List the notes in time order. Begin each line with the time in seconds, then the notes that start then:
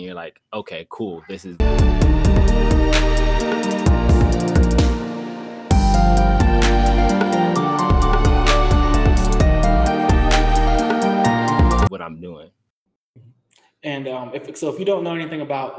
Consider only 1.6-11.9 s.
Already playing: D1 D3 F#3 A3 D4 F#4 A4 D5 A5
1.79 D1 F#3, kick, closed hi-hat
2.01 D#1 D#3 G4 A#4 D#5 A#5, kick, closed hi-hat
2.25 D#1 G3, kick, closed hi-hat
2.36 kick
2.48 A#3, closed hi-hat
2.70 D#1 D#4, kick, closed hi-hat
2.94 D#5, clap, closed hi-hat
3.17 D#4, closed hi-hat
3.40 A#3, closed hi-hat
3.52 cross-stick
3.63 G3, closed hi-hat
3.71 closed hi-hat
3.79 closed hi-hat
3.86 A#1 A#2 F4 A#4 D5, kick, closed hi-hat
4.09 A#1 D3, kick, open hi-hat
4.21 kick
4.32 F3, closed hi-hat
4.40 closed hi-hat
4.48 closed hi-hat
4.55 A#1 A#3, kick, cross-stick, closed hi-hat
4.63 closed hi-hat
4.71 closed hi-hat
4.78 kick, snare
5.71 G1 G2 F4 A#4 D5 G5, kick, closed hi-hat, crash
5.94 F3 F5, closed hi-hat
6.17 G3 G5, closed hi-hat
6.40 G1 A#3 A5, kick, closed hi-hat
6.63 D4 G5, clap, closed hi-hat
6.86 A#3, closed hi-hat
6.98 F5
7.09 G3, closed hi-hat
7.21 cross-stick
7.32 F3 A#5, closed hi-hat
7.55 D3 D4 F#4 A4 F#5 D6, closed hi-hat
7.78 F#3 C6, closed hi-hat
7.90 D1, kick
8.02 A3 D6, closed hi-hat
8.13 cross-stick
8.25 D1 D4 D#6, kick, cross-stick, closed hi-hat
8.48 D5 D6, clap, closed hi-hat
8.71 D1 D4, kick, closed hi-hat
8.83 A#5
8.94 D1 A3 A5, closed hi-hat
9.06 D1, kick
9.17 F#3, closed hi-hat, open hi-hat
9.25 closed hi-hat
9.32 closed hi-hat
9.40 D#1 D#3 D#4 G4 A#4 D#5 G5, kick, closed hi-hat
9.63 G3 F5, closed hi-hat
9.75 A#1
9.86 A#3 G5, closed hi-hat
10.09 D#1 D#4 A5, kick, closed hi-hat
10.32 D#5 G5, clap, closed hi-hat
10.55 D#4, closed hi-hat
10.67 F5
10.78 A#3, closed hi-hat
10.90 cross-stick
11.02 G3 G5, closed hi-hat
11.24 A#2 D4 F4 F5 A#5, closed hi-hat
11.48 D3 C6, closed hi-hat
11.59 A#1, kick
11.70 F3 D6, closed hi-hat
11.79 A#2, cross-stick, closed hi-hat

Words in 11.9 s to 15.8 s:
what I'm doing. And um, if so, if you don't know anything about